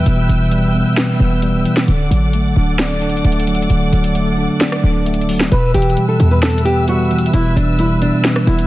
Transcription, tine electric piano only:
Already playing: B2 E3 G3 B3 B4
0.06 B2
0.30 E3
0.51 G3
0.74 B3
0.97 B4
1.21 B3
1.43 G3
1.65 E3
1.88 D3
2.12 F#3
2.35 A3
2.56 D4
2.79 D5
3.02 D4
3.25 A3
3.47 F#3
3.70 D3
3.92 F#3
4.15 A3
4.38 D4
4.61 D5
4.84 D4
5.06 A3
5.29 F#3
5.51 B2
5.75 E3
5.97 G3
6.19 B3
6.42 B4
6.66 B3
6.88 G3
7.11 E3
7.34 B2
7.57 E3
7.79 G3
8.01 B3
8.24 B4
8.48 B3

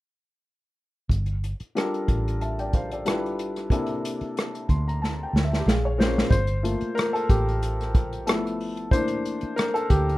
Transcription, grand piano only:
1.75 G3 D4 F4 A4 A#4
2.41 E5 A5
2.59 D5 G5
2.74 C5 F5
2.92 A4 D5
3.05 G3 D4 E4 F4 A4 B4
3.71 C3 A#3 D4 E4 A4
4.69 C6
4.88 A#5
5.02 A5
5.23 G5
5.45 E5
5.59 G4
5.66 G#4 F5
5.85 C#5
5.98 A#2 A#3 C#4 G#4 C5
6.30 C5
6.63 A3 A#3 F4
6.95 A#4
7.13 A4
7.29 G4
8.27 F3 A3 B3 E4 A4
8.91 E3 A3 A#3 D4 C5
9.56 A#4
9.74 A4
9.90 G4

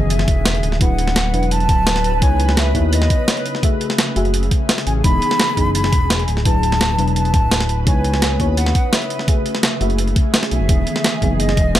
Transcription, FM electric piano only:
Already playing: D#3 E3 B3 D#4 G#4
0.80 F#3 D4 E4 B4
1.33 F#3 D4 E4 B4
2.21 B3 D#4 E4 C#5
2.74 B3 D#4 E4 C#5
3.62 A3 F#4 G#4 E5
4.15 A3 F#4 G#4 E5
5.03 E3 B3 D#4 G#4
5.56 E3 B3 D#4 G#4
6.44 F#3 D4 E4 B4
6.97 F#3 D4 E4 B4
7.86 B3 D#4 E4 C#5
8.39 B3 C#4 E4 C#5
9.27 A3 F#4 G#4 E5
9.80 A3 F#4 G#4 E5
10.68 D#3 E3 B3 G#4
11.21 E3 B3 D#4 G#4

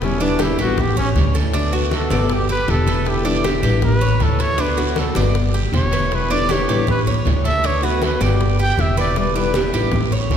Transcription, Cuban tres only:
Already playing: B4
0.20 D4
0.39 G4
0.59 G4
0.97 C#5
1.35 A4
1.54 D4
1.73 F#4
2.11 D5
2.49 G4
2.87 B4
3.25 D4
3.44 G4
3.63 G4
4.01 C#5
4.40 A4
4.58 D4
4.78 F#4
5.16 D5
5.54 G4
5.93 B4
6.30 D4
6.49 G4
6.69 G4
7.07 C#5
7.45 A4
7.64 D4
7.83 F#4
8.21 D5
8.59 G4
8.97 B4
9.36 D4
9.55 G4
9.74 G4
10.12 C#5

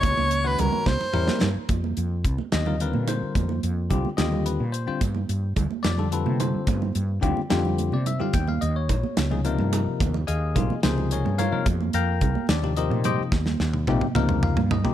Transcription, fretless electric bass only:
0.04 C#2
0.18 C#2
0.59 C#2
0.86 C2
1.01 muted fretless electric bass stroke
1.15 E2
1.29 muted fretless electric bass stroke
1.42 G2
1.56 muted fretless electric bass stroke
1.69 F2
1.97 F2
2.25 C2
2.39 muted fretless electric bass stroke
2.53 D#2
2.94 A#2
3.22 muted fretless electric bass stroke
3.35 F2
3.63 F2
3.91 C2
4.05 muted fretless electric bass stroke
4.18 D#2
4.60 A#2
4.88 muted fretless electric bass stroke
5.01 G2
5.29 G2
5.57 D2
5.71 muted fretless electric bass stroke
5.85 F2
6.26 C3
6.55 muted fretless electric bass stroke
6.67 G2
6.95 G2
7.23 D2
7.52 F2
7.93 C3
8.21 muted fretless electric bass stroke
8.34 D#2
8.62 D#2
8.89 A#1
9.04 muted fretless electric bass stroke
9.17 C#2
9.59 G2
9.87 muted fretless electric bass stroke
10.01 D#2
10.28 D#2
10.56 A#1
10.69 muted fretless electric bass stroke
10.84 C#2
11.25 G2
11.53 muted fretless electric bass stroke
11.66 F2
11.94 F2
12.22 C2
12.35 muted fretless electric bass stroke
12.49 D#2
12.90 A#2
13.19 muted fretless electric bass stroke
13.32 D#2
13.60 D#2
13.87 A#1
14.02 muted fretless electric bass stroke
14.15 C#2
14.57 G2
14.85 muted fretless electric bass stroke

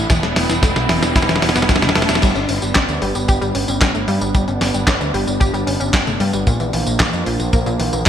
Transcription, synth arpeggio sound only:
0.10 E3
0.23 A3
0.36 A3
0.50 E3
0.63 A3
0.76 B2
0.89 E3
1.03 E3
1.16 E4
1.29 E3
1.42 F#3
1.56 B3
1.69 B2
1.82 D3
1.95 A3
2.09 E4
2.22 G3
2.35 C#4
2.49 C#4
2.62 G3
2.75 C#4
2.89 D3
3.02 G3
3.15 G3
3.28 G4
3.41 G3
3.55 C#4
3.68 C#4
3.81 C#4
3.95 A3
4.08 G3
4.21 G3
4.34 G3
4.48 C#4
4.61 C#4
4.74 G3
4.87 C#4
5.01 D3
5.14 G3
5.27 G3
5.40 G4
5.54 G3
5.67 C#4
5.80 C#4
5.93 C#4
6.07 A3
6.20 G3
6.33 G3
6.47 A#2
6.60 E3
6.73 E3
6.86 A#2
7.00 E3
7.13 F2
7.26 A#2
7.40 A#2
7.53 A#3
7.66 A#2
7.80 E3
7.93 E3

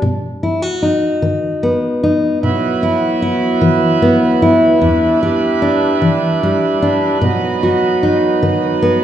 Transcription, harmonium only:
2.43 F#3 B3 E4 B4
4.82 G3 D4
7.22 F#3 B3 D#4

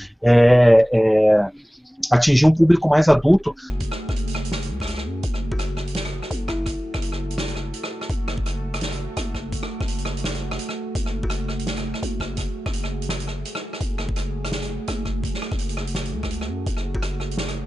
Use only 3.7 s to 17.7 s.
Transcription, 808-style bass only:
Already playing: F#1
4.09 F#1
4.70 C#2
5.06 F#2
5.24 F#1
6.31 F#1
6.95 F#1
8.10 F#1
9.17 F#1
9.81 F#1
10.95 F#1
12.03 F#1
12.66 F#1
13.81 F#1
14.88 F#1
15.52 F#1
16.13 C#2
16.48 F#2
16.67 F#1

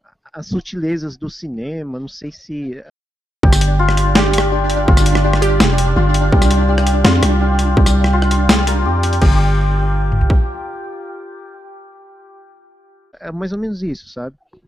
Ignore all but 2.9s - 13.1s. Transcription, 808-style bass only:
3.43 G1
4.88 G1
5.60 F1
5.96 G1
6.32 C2
7.04 F2
7.23 C2
7.77 C2
8.85 F2
9.22 G1

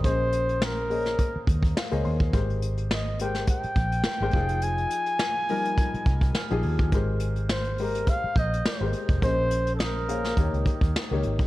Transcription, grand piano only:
0.05 A#3 C#4 G#4 C5 D#5
0.90 A#3 G#4 C5 C#5 D#5
1.77 F5
1.92 A#3 G#4 C5 C#5 D#5
2.05 C6
2.33 G#3 G4 A#4 C5
3.21 G#3 G4 A#4 C5
4.22 G#3 G4 A#4 C5
4.34 F3 D#4 F4 G#4
5.49 F3 G3 D#4 A#4
6.50 F3 D#4 G4 G#4
6.93 G#3 G4 A#4 C5
7.79 G#3 G4 A#4 C5
8.80 G#3 G4 A#4 C5
9.22 A#3 C#4 G#4 C5 D#5
10.08 A#3 G#4 C5 C#5 F5
10.38 D#3 A#3 G4 C#5
11.11 D#3 A#3 G4 C#5

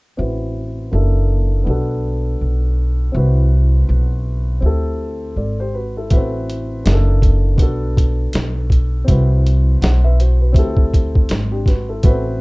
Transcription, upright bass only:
0.19 A1
0.93 F#1
1.67 B1
2.41 B1
3.15 C2
3.89 B1
4.62 D2
5.36 G#1
6.11 A1
6.86 F#1
7.58 B1
8.34 B1
9.08 C2
9.82 B1
10.54 D2
11.30 G#1
12.04 A1

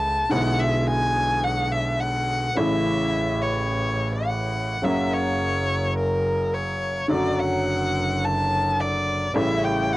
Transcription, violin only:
Already playing: A5
0.31 F#5
0.59 E5
0.87 G#5
1.44 F#5
1.72 E5
2.00 F#5
2.56 E5
3.42 C#5
4.27 F#5
4.84 E5
5.14 C#5
5.98 A#4
6.55 C#5
7.11 D5
7.40 F#5
8.25 A5
8.80 D5
9.37 E5
9.64 G5
9.93 F#5

